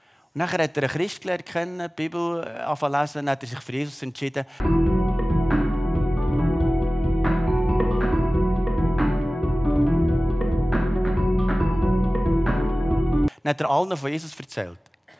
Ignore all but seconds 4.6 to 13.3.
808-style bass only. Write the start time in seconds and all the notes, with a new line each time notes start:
4.65 E1
4.86 E1
5.30 E1
5.95 E1
6.28 E1
6.49 B1
6.60 E1
7.04 E1
7.47 E1
7.69 E1
8.12 E1
8.34 E1
8.78 E1
9.43 E1
9.76 E1
9.97 E2
10.08 E1
10.52 E1
11.17 E1
11.60 E1
11.82 E1
12.26 E1
12.91 E1
13.23 E1